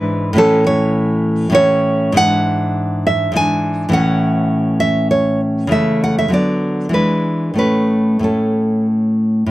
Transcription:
0.00 0.32 G#2 medium
0.00 0.33 E3 soft
0.00 0.34 D4 medium
0.00 0.34 B4 medium
0.33 1.48 A2 medium
0.33 1.49 E3 medium
0.33 1.50 C#4 medium
0.38 0.65 A4 loud
0.67 1.50 C#5 medium
1.50 2.14 A2 medium
1.50 2.12 E3 medium
1.50 2.15 C#4 medium
1.55 2.16 C#5 loud
2.12 3.29 G#2 medium
2.12 3.30 E3 medium
2.12 3.31 D4 medium
2.17 3.02 F#5 loud
3.07 3.34 E5 medium
3.32 3.89 G#2 medium
3.32 3.88 E3 medium
3.32 3.91 D4 soft
3.36 3.92 G#5 loud
3.89 5.65 A2 medium
3.89 5.66 E3 medium
3.89 5.67 C#4 medium
3.93 4.77 F#5 loud
4.80 5.09 E5 medium
5.11 5.40 C#5 medium
5.67 6.28 C#3 medium
5.67 6.29 E3 soft
5.67 6.28 A3 soft
5.72 6.01 E5 medium
6.04 6.18 F#5 medium
6.19 6.33 E5 medium
6.28 6.90 D3 soft
6.28 6.89 F#3 soft
6.28 6.92 B3 soft
6.34 6.93 D5 medium
6.89 7.53 E3 soft
6.89 7.55 G#3 soft
6.93 7.57 D4 soft
6.93 7.56 B4 medium
7.54 8.18 A2 soft
7.54 8.19 A3 soft
7.58 8.20 C#4 soft
7.58 8.21 B4 medium
8.19 9.45 A2 soft
8.19 9.50 A3 soft
8.19 9.50 C#4 soft
8.24 8.86 A4 soft
9.46 9.50 A2 medium

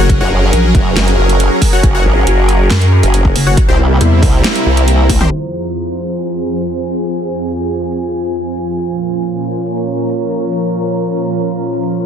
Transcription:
0.00 0.19 F#1 medium
0.00 3.53 F#3 medium
0.00 3.53 C#4 medium
0.00 3.57 F#4 medium
0.00 3.53 G#4 medium
0.00 3.53 A#4 loud
0.00 4.27 A#4 medium
0.00 3.57 G#5 medium
0.09 kick loud
0.09 closed hi-hat medium
0.21 0.51 F#1 medium
0.21 0.30 F#4 medium
0.21 0.30 C#5 medium
0.21 0.30 F#5 medium
0.53 0.73 A#1 loud
0.53 closed hi-hat medium
0.75 0.95 F#1 loud
0.75 kick loud
0.75 closed hi-hat soft
0.96 1.16 F#1 medium
0.96 snare loud
0.96 closed hi-hat medium
1.08 closed hi-hat medium
1.18 1.49 F#1 medium
1.29 closed hi-hat soft
1.40 closed hi-hat medium
1.62 kick medium
1.62 open hi-hat medium
1.73 1.82 F#4 loud
1.73 1.82 C#5 medium
1.73 1.82 F#5 loud
1.83 2.03 F#1 loud
1.83 kick loud
1.83 closed hi-hat medium
1.95 2.04 F#4 medium
1.95 2.04 C#5 medium
1.95 2.04 F#5 medium
2.05 2.25 G#1 loud
2.27 2.69 F#1 loud
2.27 closed hi-hat medium
2.49 closed hi-hat medium
2.70 3.01 F#2 loud
2.70 snare loud
2.70 closed hi-hat medium
2.82 closed hi-hat medium
3.03 3.34 F#1 loud
3.03 closed hi-hat medium
3.14 closed hi-hat medium
3.25 kick medium
3.36 3.56 F#1 medium
3.36 open hi-hat loud
3.47 3.56 F#4 loud
3.47 3.56 C#5 medium
3.47 3.56 F#5 loud
3.57 5.29 C3 medium
3.57 5.29 G3 medium
3.57 5.29 A#3 medium
3.57 5.29 E4 loud
3.57 5.31 E4 medium
3.57 kick loud
3.57 closed hi-hat medium
3.68 3.99 C2 loud
3.68 3.78 C4 medium
3.68 3.78 G4 medium
3.68 3.78 C5 medium
3.68 8.79 C5 medium
4.01 4.21 E2 loud
4.01 closed hi-hat medium
4.06 6.71 A#5 medium
4.22 4.43 C2 loud
4.22 kick loud
4.22 open hi-hat medium
4.44 snare loud
4.44 closed hi-hat medium
4.55 closed hi-hat medium
4.66 5.30 C2 medium
4.77 closed hi-hat medium
4.88 closed hi-hat medium
5.09 kick medium
5.09 open hi-hat loud
5.09 high tom medium
5.21 5.30 C4 loud
5.21 5.30 G4 medium
5.21 5.30 C5 loud
5.21 mid tom medium
5.31 8.76 F2 medium
5.31 12.06 F3 medium
5.31 8.76 C4 medium
5.31 12.06 F4 medium
5.31 8.76 G#4 medium
5.31 crash medium
5.31 downlifter medium
5.75 closed hi-hat medium
5.95 9.59 G#5 medium
5.95 closed hi-hat soft
6.18 closed hi-hat medium
6.29 closed hi-hat soft
6.51 closed hi-hat soft
6.62 closed hi-hat medium
6.83 closed hi-hat soft
7.05 closed hi-hat medium
7.49 closed hi-hat medium
7.70 closed hi-hat soft
7.92 closed hi-hat medium
8.03 closed hi-hat soft
8.25 closed hi-hat soft
8.36 closed hi-hat medium
8.57 closed hi-hat soft
8.79 12.06 A#2 medium
8.79 12.06 C#4 medium
8.79 12.06 A#4 medium
8.79 closed hi-hat medium
9.23 closed hi-hat medium
9.38 12.06 C#5 medium
9.44 closed hi-hat soft
9.64 12.06 A#5 medium
9.64 closed hi-hat medium
9.77 closed hi-hat soft
9.99 closed hi-hat soft
10.09 closed hi-hat medium
10.31 closed hi-hat soft
10.53 closed hi-hat medium
10.96 closed hi-hat medium
11.18 closed hi-hat soft
11.40 closed hi-hat medium
11.51 closed hi-hat soft
11.73 closed hi-hat soft
11.83 closed hi-hat medium

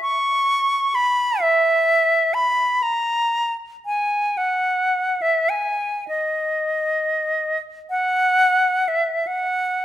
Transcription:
0.01 0.96 C#6 medium
0.95 1.43 B5 medium
1.41 2.35 E5 medium
2.34 2.84 B5 medium
2.82 3.54 A#5 medium
3.86 4.39 G#5 medium
4.37 5.23 F#5 medium
5.22 5.51 E5 medium
5.49 6.08 G#5 medium
6.08 7.58 D#5 medium
7.90 8.89 F#5 medium
8.88 9.28 E5 medium
9.27 9.85 F#5 medium

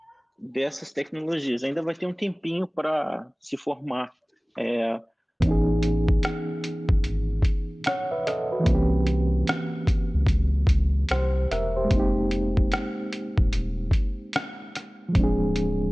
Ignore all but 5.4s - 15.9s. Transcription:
5.40 6.19 A1 loud
5.40 7.78 E3 medium
5.40 7.80 B3 medium
5.40 7.82 C#4 medium
5.40 kick loud
5.40 closed hi-hat medium
5.47 7.84 D#4 medium
5.47 7.85 G#4 medium
5.83 closed hi-hat medium
6.08 kick medium
6.23 cross-stick loud
6.23 closed hi-hat medium
6.64 closed hi-hat medium
6.89 7.03 F#1 medium
6.89 kick loud
7.04 7.41 G#1 medium
7.04 closed hi-hat medium
7.42 kick medium
7.42 closed hi-hat medium
7.84 8.10 C#5 medium
7.84 8.10 F#5 medium
7.84 cross-stick loud
7.84 closed hi-hat medium
8.11 8.26 B4 medium
8.11 8.25 E5 medium
8.27 8.50 A4 medium
8.27 8.50 D#5 medium
8.27 cross-stick soft
8.27 closed hi-hat medium
8.52 8.90 F#4 medium
8.52 8.90 B4 medium
8.60 11.83 E3 medium
8.60 11.85 A#3 medium
8.66 9.44 C2 medium
8.66 11.87 C4 medium
8.66 kick medium
8.66 closed hi-hat medium
8.71 11.89 C#4 medium
8.71 11.10 G4 medium
9.07 closed hi-hat medium
9.47 cross-stick loud
9.47 closed hi-hat medium
9.87 kick medium
9.87 closed hi-hat medium
10.14 10.65 C#2 medium
10.27 kick medium
10.27 closed hi-hat medium
10.67 11.05 C#2 medium
10.67 kick medium
10.67 closed hi-hat medium
11.09 11.47 C2 medium
11.09 11.49 G4 medium
11.09 11.49 C5 medium
11.09 cross-stick loud
11.09 closed hi-hat medium
11.51 11.87 E1 medium
11.51 11.75 A#4 medium
11.51 11.75 E5 medium
11.51 cross-stick soft
11.51 closed hi-hat medium
11.76 11.98 G4 medium
11.76 12.14 C5 medium
11.85 15.08 G#3 medium
11.85 15.10 A#3 medium
11.91 12.68 F1 medium
11.91 15.12 C4 medium
11.91 kick medium
11.91 closed hi-hat medium
11.96 15.13 D#4 medium
11.96 15.15 G4 medium
12.31 closed hi-hat medium
12.57 kick medium
12.72 cross-stick loud
12.72 closed hi-hat medium
13.13 closed hi-hat medium
13.38 13.52 D1 medium
13.38 kick loud
13.53 13.90 D#1 medium
13.53 closed hi-hat medium
13.91 kick medium
13.91 closed hi-hat medium
14.33 cross-stick loud
14.33 closed hi-hat medium
14.75 cross-stick soft
14.75 closed hi-hat medium
15.09 15.92 F3 medium
15.09 15.92 G#3 medium
15.15 15.92 D1 loud
15.15 15.92 C4 medium
15.15 kick loud
15.15 closed hi-hat medium
15.20 15.92 D4 medium
15.20 15.92 G#4 medium
15.56 closed hi-hat medium

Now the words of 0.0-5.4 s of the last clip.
dessas tecnologias. Ainda vai ter um tempinho para se formar é,